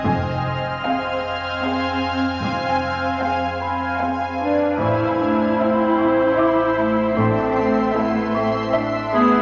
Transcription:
0.05 double bass section F1, synth drone F2, cello section F2, ambient pad C4 F5 G#5, grand piano G#5, violin section C6 F6
0.85 viola section C4, violin section G#4 F5
1.64 viola section C4, violin section G#4 F5
2.43 double bass section F1, cello section F2
3.21 viola section C4, violin section G#4 F5
3.62 grand piano B5
4.00 viola section C4, violin section G#4 F5
4.40 viola section D4, clarinet B4
4.79 synth drone A1, double bass section A1, cello section A2, marimba A2, viola section E4, violin section E4, clarinet C5, ambient pad E5 C6
5.20 marimba A3, violin section D4
5.59 marimba A3, violin section C4 E5
5.99 marimba A2
6.38 marimba A2, violin section E4 E5, grand piano D6
6.78 marimba A3
7.16 double bass section A1, cello section A2, marimba A2, viola section C4, violin section D4, clarinet A4
7.56 marimba A3, violin section C4
7.95 marimba A3, viola section A3, violin section B3 E5, clarinet E4
8.35 marimba A2, violin section C4
8.74 marimba A2, violin section D4 E5
9.14 marimba A3, viola section B3, violin section E4, clarinet G#4

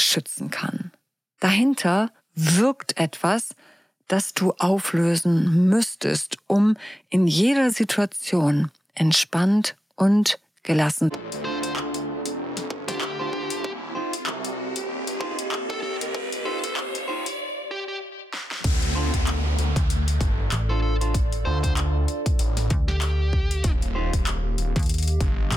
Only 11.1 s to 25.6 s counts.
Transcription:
Already playing: detuned saw bass D2, ambient pad C4 A4 D5 F5, riser
11.14 kick
11.32 detuned saw bass D2, closed hi-hat
11.45 clean electric guitar D4 F4 A4 C5, lead electric guitar C5
11.63 lead electric guitar C5, closed hi-hat
11.76 clap
11.94 closed hi-hat
12.26 detuned saw bass F1, closed hi-hat
12.57 snare, closed hi-hat
12.70 detuned saw bass G1, kick
12.88 detuned saw bass D2, clean electric guitar D4 F4 A4 C5, lead electric guitar G4, kick, snare, closed hi-hat
13.01 clap
13.19 detuned saw bass D2, clean electric guitar D4 F4 A4 C5
13.33 kick
13.50 detuned saw bass G1, closed hi-hat
13.64 detuned saw bass D#1, ambient pad C4, kick
13.95 clean electric guitar D#4 F4 G4 C5, ambient pad G4
14.13 closed hi-hat
14.27 detuned saw bass C2, clap
14.45 closed hi-hat
14.51 ambient pad D#5
14.76 detuned saw bass D#1, closed hi-hat
15.07 detuned saw bass G1, closed hi-hat
15.20 detuned saw bass G1, clean electric guitar D#4 F4 G4 C5, kick
15.38 detuned saw bass D#1, closed hi-hat
15.52 clap
15.70 detuned saw bass D#2, lead electric guitar A4, kick
15.83 lead electric guitar A4
16.01 closed hi-hat
16.12 detuned saw bass D2, kick
16.32 detuned saw bass D#1, closed hi-hat
16.45 clean electric guitar D#4 F4 G4 C5, lead electric guitar A4
16.64 lead electric guitar A4, closed hi-hat
16.77 clap
16.95 closed hi-hat
17.08 clean electric guitar D#4 F4 G4 C5
17.26 closed hi-hat
17.71 lead electric guitar G4
17.88 lead electric guitar G4
18.33 snare
18.51 snare
18.64 detuned saw bass D2, kick, closed hi-hat, crash, downlifter
18.82 closed hi-hat
18.95 clean electric guitar D4 F4 A4 C5
19.14 detuned saw bass D2, kick, closed hi-hat
19.27 clap, closed hi-hat
19.45 ambient pad A4
19.58 detuned saw bass D2, closed hi-hat
19.76 fm bass D2, kick, closed hi-hat
19.90 closed hi-hat
19.96 ambient pad D5
20.08 closed hi-hat
20.21 detuned saw bass G1, kick, closed hi-hat
20.52 fm bass A1, clap, closed hi-hat
20.66 lead electric guitar A4, clean electric guitar C5, ambient pad F5
20.70 clean electric guitar D4 F4 A4
20.82 lead electric guitar A4
21.01 clean electric guitar D4 F4 A4 C5, closed hi-hat
21.14 kick, closed hi-hat
21.32 closed hi-hat
21.45 detuned saw bass D2, clean electric guitar D4 F4 A4 C5, lead electric guitar C5
21.63 lead electric guitar C5, kick, closed hi-hat
21.77 clap, closed hi-hat
22.08 closed hi-hat
22.26 kick, closed hi-hat
22.39 detuned saw bass A1, closed hi-hat
22.57 snare, closed hi-hat
22.70 fm bass D2, kick, closed hi-hat
22.88 lead electric guitar G4, snare
23.02 clap, closed hi-hat
23.33 kick
23.51 closed hi-hat
23.64 detuned saw bass D#1, kick, closed hi-hat
23.82 closed hi-hat
23.95 clean electric guitar D#4 F4 G4 C5
24.07 ambient pad G4
24.13 detuned saw bass D#1, kick, closed hi-hat
24.27 clap, closed hi-hat
24.58 detuned saw bass D#1, closed hi-hat
24.67 ambient pad D#5
24.76 fm bass D#2, kick, closed hi-hat
24.79 closed hi-hat
24.83 closed hi-hat
24.86 closed hi-hat
24.89 closed hi-hat
24.94 closed hi-hat
24.98 closed hi-hat
25.03 closed hi-hat
25.07 closed hi-hat
25.20 detuned saw bass G1, kick, closed hi-hat
25.52 fm bass A#1, clap, closed hi-hat

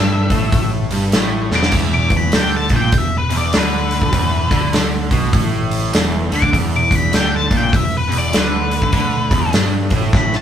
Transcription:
Already playing: picked electric bass G1, overdriven electric guitar G2, lead electric guitar E5
0.30 picked electric bass A1, overdriven electric guitar A2, kick, open hi-hat
0.52 kick, open hi-hat
0.91 picked electric bass G1, overdriven electric guitar G2, open hi-hat
1.12 picked electric bass A1, overdriven electric guitar A2, snare, open hi-hat
1.51 picked electric bass E1, overdriven electric guitar E2, snare
1.55 lead electric guitar D6
1.63 snare
1.72 picked electric bass E1, overdriven electric guitar E2, kick, open hi-hat, splash
1.94 lead electric guitar D6
2.10 kick, open hi-hat
2.17 lead electric guitar B5
2.32 picked electric bass D2, overdriven electric guitar D3, lead electric guitar G5, snare, open hi-hat
2.57 lead electric guitar A5
2.69 picked electric bass A#1, overdriven electric guitar A#2, kick, open hi-hat
2.76 lead electric guitar G5
2.92 picked electric bass E1, overdriven electric guitar E2, kick, open hi-hat
2.98 lead electric guitar E5
3.18 lead electric guitar B4
3.30 picked electric bass E1, overdriven electric guitar E2, open hi-hat
3.37 lead electric guitar D5
3.53 picked electric bass D2, overdriven electric guitar D3, snare, open hi-hat
3.58 lead electric guitar B4
3.91 open hi-hat
4.02 kick
4.13 picked electric bass E1, overdriven electric guitar E2, kick, open hi-hat
4.50 picked electric bass D2, overdriven electric guitar D3, kick, open hi-hat
4.73 snare, open hi-hat
5.11 picked electric bass B1, overdriven electric guitar B2, kick, open hi-hat
5.33 picked electric bass A1, overdriven electric guitar A2, kick, open hi-hat
5.71 open hi-hat
5.93 picked electric bass E1, overdriven electric guitar E2, snare, open hi-hat
6.31 picked electric bass D2, overdriven electric guitar D3, open hi-hat
6.36 lead electric guitar D6
6.42 kick
6.53 picked electric bass E1, overdriven electric guitar E2, kick, open hi-hat
6.76 lead electric guitar D6
6.91 kick, open hi-hat
6.95 lead electric guitar B5
7.13 picked electric bass D2, overdriven electric guitar D3, lead electric guitar G5, snare, open hi-hat
7.36 lead electric guitar A5
7.51 picked electric bass A#1, overdriven electric guitar A#2, kick, open hi-hat
7.57 lead electric guitar G5
7.72 picked electric bass E1, overdriven electric guitar E2, lead electric guitar E5, kick, open hi-hat
7.98 lead electric guitar B4
8.09 picked electric bass E1, overdriven electric guitar E2, open hi-hat
8.18 lead electric guitar D5
8.33 picked electric bass D2, overdriven electric guitar D3, snare, open hi-hat
8.37 lead electric guitar B4
8.71 open hi-hat
8.82 kick
8.93 picked electric bass D2, overdriven electric guitar D3, kick, open hi-hat
9.31 picked electric bass E1, overdriven electric guitar E2, kick, open hi-hat
9.53 picked electric bass G1, overdriven electric guitar G2, snare, open hi-hat
9.90 picked electric bass A1, overdriven electric guitar A2, kick, open hi-hat
10.13 kick, snare
10.17 lead electric guitar B5
10.33 lead electric guitar A5, snare

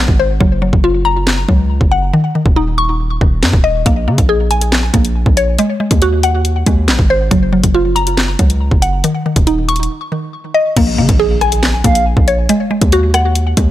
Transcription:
Already playing: synth pluck G#3 F#4 F#5
0.08 808-style bass G#1, kick
0.20 synth pluck C5
0.40 808-style bass F#1, synth pluck F#3, kick
0.62 synth pluck F#3
0.73 808-style bass F#1, kick
0.84 synth pluck F4
1.05 synth pluck A#5
1.27 snare, clap
1.49 808-style bass C#2, synth pluck F#3, kick
1.81 808-style bass F#1, kick
1.92 synth pluck F#5
2.14 synth pluck D#3
2.35 synth pluck D#3
2.46 808-style bass D#1, kick
2.56 synth pluck D#4
2.78 synth pluck C#6
3.21 808-style bass D#1, synth pluck D#3, kick
3.43 808-style bass F#2, snare, clap
3.53 808-style bass D#1, kick
3.64 synth pluck D#5
3.86 808-style bass A#1, synth pluck A#3, kick, closed hi-hat
4.07 808-style bass C#3, synth pluck A#3
4.18 808-style bass A#1, kick, closed hi-hat
4.29 synth pluck G#4
4.51 synth pluck G#5, closed hi-hat
4.61 closed hi-hat
4.72 snare, clap
4.94 808-style bass A#1, synth pluck A#3, kick, closed hi-hat
5.05 closed hi-hat
5.26 808-style bass A#1, kick
5.37 synth pluck C#5, closed hi-hat
5.59 synth pluck G#3, closed hi-hat
5.80 synth pluck G#3
5.91 808-style bass D#2, kick, closed hi-hat
6.02 synth pluck F#4, closed hi-hat
6.23 synth pluck F#5, closed hi-hat
6.45 closed hi-hat
6.66 808-style bass D#2, synth pluck G#3, kick, closed hi-hat
6.88 808-style bass A#1, snare, clap
6.99 808-style bass G#1, kick
7.10 synth pluck C5
7.31 808-style bass F#1, synth pluck F#3, kick, closed hi-hat
7.53 synth pluck F#3
7.64 808-style bass F#1, kick, closed hi-hat
7.75 synth pluck F4
7.96 synth pluck A#5, closed hi-hat
8.07 closed hi-hat
8.17 snare, clap
8.39 808-style bass C#2, synth pluck F#3, kick, closed hi-hat
8.50 closed hi-hat
8.71 808-style bass F#1, kick
8.82 synth pluck F#5, closed hi-hat
9.04 synth pluck D#3, closed hi-hat
9.26 synth pluck D#3
9.36 808-style bass D#1, kick, closed hi-hat
9.47 synth pluck D#4, closed hi-hat
9.69 synth pluck C#6, closed hi-hat
9.76 closed hi-hat
9.83 closed hi-hat
10.12 synth pluck D#3
10.54 synth pluck D#5
10.77 808-style bass A#1, synth pluck A#3, kick, closed hi-hat, crash, impact
10.98 808-style bass C#3, synth pluck A#3
11.09 808-style bass A#1, kick, closed hi-hat
11.20 synth pluck G#4
11.41 synth pluck G#5, cross-stick, closed hi-hat
11.52 closed hi-hat
11.63 snare, clap
11.84 808-style bass A#1, synth pluck A#3, soft synth lead F5, kick, closed hi-hat
11.95 closed hi-hat
12.17 808-style bass A#1, kick
12.28 synth pluck C#5, closed hi-hat
12.49 synth pluck G#3, closed hi-hat
12.71 synth pluck G#3
12.82 808-style bass D#2, kick, closed hi-hat
12.92 synth pluck F#4, closed hi-hat
13.14 synth pluck F#5, cross-stick, closed hi-hat
13.35 closed hi-hat
13.57 808-style bass D#2, synth pluck G#3, kick, closed hi-hat

